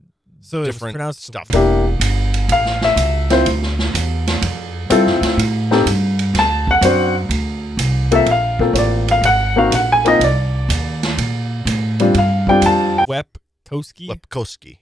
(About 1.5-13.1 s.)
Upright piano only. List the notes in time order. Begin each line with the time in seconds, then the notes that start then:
1.53 A#3 D4 E4 G4
2.52 F5
2.84 E5
3.31 C4 E4 F4 C5
4.90 C4 E4 F4 A4
5.71 C4 D#4 G4 A4
6.39 A5
6.71 F#5
6.83 C4 D4 F#4 C5
8.11 A#3 C4 F4 A4 E5
8.31 F5
8.60 A#3 C4 F4 A4
8.74 C#5
8.78 D5
9.11 F5
9.25 F#5
9.56 A#3 C4 D#4 F#4 F5
9.75 F#5
9.92 G#5
10.05 A#3 C4 D#4 F4 D#5
10.24 D5
12.00 G3 C4 D4 F4
12.18 F5
12.48 G3 C4 D4 F4 G5
12.66 A5
12.98 G5